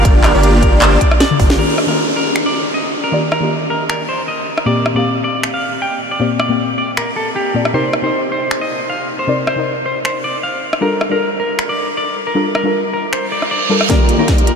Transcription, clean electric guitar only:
0, 0, Header, 1, 2, 480
1, 0, Start_track
1, 0, Tempo, 384615
1, 62, Time_signature, 4, 2, 24, 8
1, 18163, End_track
2, 0, Start_track
2, 0, Title_t, "Clean electric guitar"
2, 0, Program_c, 0, 27
2, 0, Note_on_c, 0, 70, 93
2, 176, Note_off_c, 0, 70, 0
2, 303, Note_on_c, 0, 70, 96
2, 608, Note_off_c, 0, 70, 0
2, 783, Note_on_c, 0, 70, 92
2, 939, Note_off_c, 0, 70, 0
2, 1023, Note_on_c, 0, 72, 96
2, 1179, Note_off_c, 0, 72, 0
2, 1261, Note_on_c, 0, 74, 96
2, 1419, Note_off_c, 0, 74, 0
2, 1501, Note_on_c, 0, 74, 94
2, 1807, Note_off_c, 0, 74, 0
2, 1981, Note_on_c, 0, 70, 90
2, 2208, Note_off_c, 0, 70, 0
2, 2349, Note_on_c, 0, 70, 82
2, 2575, Note_off_c, 0, 70, 0
2, 2702, Note_on_c, 0, 70, 82
2, 2929, Note_off_c, 0, 70, 0
2, 3070, Note_on_c, 0, 74, 86
2, 3295, Note_off_c, 0, 74, 0
2, 3422, Note_on_c, 0, 75, 82
2, 3649, Note_off_c, 0, 75, 0
2, 3790, Note_on_c, 0, 70, 81
2, 4016, Note_off_c, 0, 70, 0
2, 4140, Note_on_c, 0, 70, 86
2, 4447, Note_off_c, 0, 70, 0
2, 4621, Note_on_c, 0, 70, 81
2, 4778, Note_off_c, 0, 70, 0
2, 4861, Note_on_c, 0, 70, 85
2, 5019, Note_off_c, 0, 70, 0
2, 5101, Note_on_c, 0, 72, 80
2, 5259, Note_off_c, 0, 72, 0
2, 5341, Note_on_c, 0, 75, 84
2, 5647, Note_off_c, 0, 75, 0
2, 5821, Note_on_c, 0, 74, 93
2, 6048, Note_off_c, 0, 74, 0
2, 6190, Note_on_c, 0, 74, 83
2, 6416, Note_off_c, 0, 74, 0
2, 6541, Note_on_c, 0, 74, 82
2, 6769, Note_off_c, 0, 74, 0
2, 6911, Note_on_c, 0, 77, 80
2, 7136, Note_off_c, 0, 77, 0
2, 7262, Note_on_c, 0, 79, 80
2, 7489, Note_off_c, 0, 79, 0
2, 7630, Note_on_c, 0, 74, 80
2, 7855, Note_off_c, 0, 74, 0
2, 7982, Note_on_c, 0, 74, 85
2, 8288, Note_off_c, 0, 74, 0
2, 8462, Note_on_c, 0, 74, 79
2, 8619, Note_off_c, 0, 74, 0
2, 8702, Note_on_c, 0, 70, 84
2, 8859, Note_off_c, 0, 70, 0
2, 8941, Note_on_c, 0, 69, 82
2, 9098, Note_off_c, 0, 69, 0
2, 9182, Note_on_c, 0, 67, 84
2, 9488, Note_off_c, 0, 67, 0
2, 9662, Note_on_c, 0, 72, 96
2, 9889, Note_off_c, 0, 72, 0
2, 10031, Note_on_c, 0, 72, 80
2, 10256, Note_off_c, 0, 72, 0
2, 10381, Note_on_c, 0, 72, 80
2, 10609, Note_off_c, 0, 72, 0
2, 10751, Note_on_c, 0, 75, 84
2, 10976, Note_off_c, 0, 75, 0
2, 11101, Note_on_c, 0, 77, 79
2, 11329, Note_off_c, 0, 77, 0
2, 11470, Note_on_c, 0, 72, 83
2, 11695, Note_off_c, 0, 72, 0
2, 11822, Note_on_c, 0, 72, 86
2, 12128, Note_off_c, 0, 72, 0
2, 12301, Note_on_c, 0, 72, 78
2, 12459, Note_off_c, 0, 72, 0
2, 12541, Note_on_c, 0, 72, 84
2, 12699, Note_off_c, 0, 72, 0
2, 12782, Note_on_c, 0, 74, 84
2, 12939, Note_off_c, 0, 74, 0
2, 13021, Note_on_c, 0, 77, 85
2, 13327, Note_off_c, 0, 77, 0
2, 13502, Note_on_c, 0, 70, 91
2, 13729, Note_off_c, 0, 70, 0
2, 13872, Note_on_c, 0, 70, 85
2, 14096, Note_off_c, 0, 70, 0
2, 14223, Note_on_c, 0, 70, 85
2, 14449, Note_off_c, 0, 70, 0
2, 14592, Note_on_c, 0, 74, 88
2, 14816, Note_off_c, 0, 74, 0
2, 14942, Note_on_c, 0, 74, 87
2, 15169, Note_off_c, 0, 74, 0
2, 15310, Note_on_c, 0, 70, 83
2, 15535, Note_off_c, 0, 70, 0
2, 15662, Note_on_c, 0, 70, 85
2, 15968, Note_off_c, 0, 70, 0
2, 16143, Note_on_c, 0, 70, 81
2, 16299, Note_off_c, 0, 70, 0
2, 16382, Note_on_c, 0, 72, 87
2, 16539, Note_off_c, 0, 72, 0
2, 16622, Note_on_c, 0, 74, 80
2, 16779, Note_off_c, 0, 74, 0
2, 16861, Note_on_c, 0, 74, 85
2, 17168, Note_off_c, 0, 74, 0
2, 17342, Note_on_c, 0, 70, 91
2, 17569, Note_off_c, 0, 70, 0
2, 17711, Note_on_c, 0, 70, 83
2, 17936, Note_off_c, 0, 70, 0
2, 18062, Note_on_c, 0, 70, 87
2, 18163, Note_off_c, 0, 70, 0
2, 18163, End_track
0, 0, End_of_file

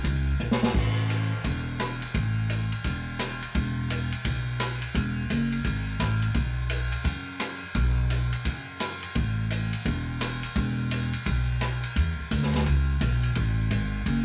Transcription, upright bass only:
0, 0, Header, 1, 3, 480
1, 0, Start_track
1, 0, Key_signature, 4, "major"
1, 0, Tempo, 350467
1, 1023, Time_signature, 4, 2, 24, 8
1, 19513, End_track
2, 0, Start_track
2, 0, Title_t, "Upright bass"
2, 0, Program_c, 0, 32
2, 56, Note_on_c, 0, 37, 78
2, 467, Note_off_c, 0, 37, 0
2, 545, Note_on_c, 0, 35, 79
2, 952, Note_off_c, 0, 35, 0
2, 1017, Note_on_c, 0, 33, 87
2, 1787, Note_off_c, 0, 33, 0
2, 1978, Note_on_c, 0, 28, 78
2, 2747, Note_off_c, 0, 28, 0
2, 2938, Note_on_c, 0, 33, 83
2, 3706, Note_off_c, 0, 33, 0
2, 3898, Note_on_c, 0, 28, 74
2, 4666, Note_off_c, 0, 28, 0
2, 4860, Note_on_c, 0, 28, 82
2, 5627, Note_off_c, 0, 28, 0
2, 5818, Note_on_c, 0, 35, 74
2, 6586, Note_off_c, 0, 35, 0
2, 6774, Note_on_c, 0, 28, 90
2, 7160, Note_off_c, 0, 28, 0
2, 7261, Note_on_c, 0, 30, 88
2, 7668, Note_off_c, 0, 30, 0
2, 7733, Note_on_c, 0, 32, 80
2, 8144, Note_off_c, 0, 32, 0
2, 8210, Note_on_c, 0, 33, 80
2, 8622, Note_off_c, 0, 33, 0
2, 8694, Note_on_c, 0, 35, 85
2, 9465, Note_off_c, 0, 35, 0
2, 9648, Note_on_c, 0, 42, 78
2, 10421, Note_off_c, 0, 42, 0
2, 10613, Note_on_c, 0, 35, 88
2, 11385, Note_off_c, 0, 35, 0
2, 11572, Note_on_c, 0, 42, 77
2, 12345, Note_off_c, 0, 42, 0
2, 12541, Note_on_c, 0, 33, 92
2, 13310, Note_off_c, 0, 33, 0
2, 13496, Note_on_c, 0, 28, 83
2, 14268, Note_off_c, 0, 28, 0
2, 14460, Note_on_c, 0, 28, 92
2, 15230, Note_off_c, 0, 28, 0
2, 15425, Note_on_c, 0, 35, 81
2, 16193, Note_off_c, 0, 35, 0
2, 16381, Note_on_c, 0, 40, 81
2, 16668, Note_off_c, 0, 40, 0
2, 16861, Note_on_c, 0, 38, 91
2, 17329, Note_off_c, 0, 38, 0
2, 17342, Note_on_c, 0, 37, 77
2, 17809, Note_off_c, 0, 37, 0
2, 17816, Note_on_c, 0, 35, 86
2, 18286, Note_off_c, 0, 35, 0
2, 18299, Note_on_c, 0, 33, 88
2, 18768, Note_off_c, 0, 33, 0
2, 18774, Note_on_c, 0, 32, 89
2, 19245, Note_off_c, 0, 32, 0
2, 19257, Note_on_c, 0, 30, 83
2, 19513, Note_off_c, 0, 30, 0
2, 19513, End_track
3, 0, Start_track
3, 0, Title_t, "Muted upright bass strokes"
3, 16697, Note_on_c, 9, 29, 37
3, 16833, Note_off_c, 9, 29, 0
3, 19513, End_track
0, 0, End_of_file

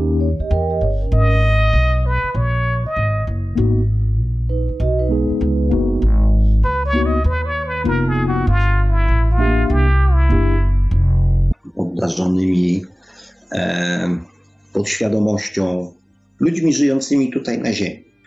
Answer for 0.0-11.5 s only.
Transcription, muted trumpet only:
0, 0, Header, 1, 2, 480
1, 0, Start_track
1, 0, Tempo, 612245
1, 880, Time_signature, 4, 2, 24, 8
1, 9036, End_track
2, 0, Start_track
2, 0, Title_t, "Muted trumpet"
2, 0, Program_c, 0, 59
2, 891, Note_on_c, 0, 75, 117
2, 1612, Note_on_c, 0, 71, 94
2, 1624, Note_off_c, 0, 75, 0
2, 1848, Note_on_c, 0, 73, 89
2, 1860, Note_off_c, 0, 71, 0
2, 2235, Note_off_c, 0, 73, 0
2, 2244, Note_on_c, 0, 75, 85
2, 2544, Note_off_c, 0, 75, 0
2, 5211, Note_on_c, 0, 71, 98
2, 5354, Note_off_c, 0, 71, 0
2, 5371, Note_on_c, 0, 73, 103
2, 5535, Note_on_c, 0, 75, 94
2, 5547, Note_off_c, 0, 73, 0
2, 5686, Note_off_c, 0, 75, 0
2, 5690, Note_on_c, 0, 71, 92
2, 5844, Note_on_c, 0, 73, 91
2, 5856, Note_off_c, 0, 71, 0
2, 6011, Note_on_c, 0, 71, 89
2, 6023, Note_off_c, 0, 73, 0
2, 6165, Note_off_c, 0, 71, 0
2, 6169, Note_on_c, 0, 70, 92
2, 6333, Note_on_c, 0, 68, 88
2, 6345, Note_off_c, 0, 70, 0
2, 6486, Note_off_c, 0, 68, 0
2, 6492, Note_on_c, 0, 66, 93
2, 6635, Note_off_c, 0, 66, 0
2, 6653, Note_on_c, 0, 65, 97
2, 6971, Note_on_c, 0, 64, 84
2, 6983, Note_off_c, 0, 65, 0
2, 7285, Note_off_c, 0, 64, 0
2, 7299, Note_on_c, 0, 65, 86
2, 7616, Note_on_c, 0, 67, 91
2, 7628, Note_off_c, 0, 65, 0
2, 7940, Note_on_c, 0, 64, 78
2, 7951, Note_off_c, 0, 67, 0
2, 8409, Note_off_c, 0, 64, 0
2, 9036, End_track
0, 0, End_of_file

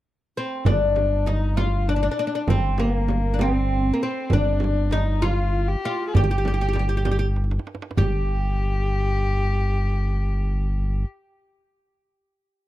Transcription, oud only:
0, 0, Header, 1, 2, 480
1, 0, Start_track
1, 0, Tempo, 610376
1, 514, Time_signature, 6, 3, 24, 8
1, 9964, End_track
2, 0, Start_track
2, 0, Title_t, "Oud"
2, 0, Program_c, 0, 24
2, 294, Note_on_c, 0, 60, 66
2, 518, Note_off_c, 0, 60, 0
2, 521, Note_on_c, 0, 62, 73
2, 997, Note_off_c, 0, 62, 0
2, 1000, Note_on_c, 0, 63, 63
2, 1233, Note_off_c, 0, 63, 0
2, 1236, Note_on_c, 0, 65, 78
2, 1457, Note_off_c, 0, 65, 0
2, 1485, Note_on_c, 0, 62, 73
2, 1534, Note_off_c, 0, 62, 0
2, 1543, Note_on_c, 0, 62, 53
2, 1585, Note_off_c, 0, 62, 0
2, 1594, Note_on_c, 0, 62, 58
2, 1647, Note_off_c, 0, 62, 0
2, 1663, Note_on_c, 0, 62, 56
2, 1711, Note_off_c, 0, 62, 0
2, 1724, Note_on_c, 0, 62, 67
2, 1771, Note_off_c, 0, 62, 0
2, 1786, Note_on_c, 0, 62, 51
2, 1832, Note_off_c, 0, 62, 0
2, 1849, Note_on_c, 0, 62, 59
2, 1894, Note_off_c, 0, 62, 0
2, 1967, Note_on_c, 0, 60, 72
2, 2199, Note_on_c, 0, 58, 69
2, 2205, Note_off_c, 0, 60, 0
2, 2624, Note_on_c, 0, 62, 50
2, 2630, Note_off_c, 0, 58, 0
2, 2674, Note_off_c, 0, 62, 0
2, 2682, Note_on_c, 0, 60, 75
2, 3092, Note_off_c, 0, 60, 0
2, 3095, Note_on_c, 0, 58, 57
2, 3149, Note_off_c, 0, 58, 0
2, 3168, Note_on_c, 0, 60, 67
2, 3403, Note_off_c, 0, 60, 0
2, 3407, Note_on_c, 0, 62, 80
2, 3845, Note_off_c, 0, 62, 0
2, 3873, Note_on_c, 0, 63, 76
2, 4103, Note_off_c, 0, 63, 0
2, 4106, Note_on_c, 0, 65, 88
2, 4555, Note_off_c, 0, 65, 0
2, 4602, Note_on_c, 0, 65, 77
2, 4842, Note_off_c, 0, 65, 0
2, 4849, Note_on_c, 0, 67, 80
2, 4894, Note_off_c, 0, 67, 0
2, 4905, Note_on_c, 0, 67, 56
2, 4952, Note_off_c, 0, 67, 0
2, 4962, Note_on_c, 0, 67, 60
2, 5008, Note_off_c, 0, 67, 0
2, 5018, Note_on_c, 0, 67, 51
2, 5067, Note_off_c, 0, 67, 0
2, 5093, Note_on_c, 0, 67, 53
2, 5132, Note_off_c, 0, 67, 0
2, 5141, Note_on_c, 0, 67, 48
2, 5189, Note_off_c, 0, 67, 0
2, 5200, Note_on_c, 0, 67, 55
2, 5248, Note_off_c, 0, 67, 0
2, 5257, Note_on_c, 0, 67, 47
2, 5286, Note_off_c, 0, 67, 0
2, 5295, Note_on_c, 0, 67, 55
2, 5333, Note_off_c, 0, 67, 0
2, 5342, Note_on_c, 0, 67, 45
2, 5407, Note_off_c, 0, 67, 0
2, 5417, Note_on_c, 0, 67, 58
2, 5473, Note_off_c, 0, 67, 0
2, 5482, Note_on_c, 0, 67, 51
2, 5535, Note_off_c, 0, 67, 0
2, 5544, Note_on_c, 0, 67, 56
2, 5586, Note_off_c, 0, 67, 0
2, 5595, Note_on_c, 0, 67, 56
2, 5645, Note_off_c, 0, 67, 0
2, 5654, Note_on_c, 0, 67, 61
2, 5712, Note_off_c, 0, 67, 0
2, 6275, Note_on_c, 0, 67, 72
2, 8688, Note_off_c, 0, 67, 0
2, 9964, End_track
0, 0, End_of_file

